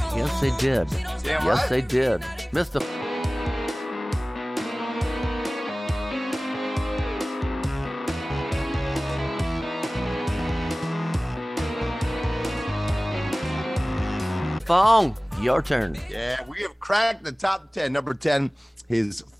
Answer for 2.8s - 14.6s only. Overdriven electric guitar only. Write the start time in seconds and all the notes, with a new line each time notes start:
Already playing: E3 B3
2.80 D#4
3.02 G#4
3.24 D#4
3.46 G#4
3.69 B3
3.91 G#3
4.13 B2
4.35 B3
4.58 D#4
4.80 A#4
5.01 D#4
5.23 A#4
5.45 B3
5.68 G#2
5.88 G#2
6.11 C4
6.33 D#4
6.54 G#4
6.75 D#4
6.98 G#4
7.20 C4
7.41 F#3
7.63 C#3
7.85 B3
8.08 E4
8.30 G#4
8.51 E4
8.74 G#4
8.96 B3
9.18 G#3
9.40 E3
9.62 B3
9.84 D#4
10.06 G#4
10.27 D#4
10.48 G#4
10.70 B3
10.92 G#3
11.15 B2
11.37 B3
11.59 D#4
11.80 A#4
12.02 D#4
12.24 A#4
12.46 B3
12.67 G#2
12.90 G#2
13.11 F#3
13.33 C4
13.55 F#4
13.77 C4
14.00 F#4
14.20 F#3
14.41 D#3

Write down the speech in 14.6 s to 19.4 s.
Fong, your turn. Yeah, we have cracked the top 10. Number 10, his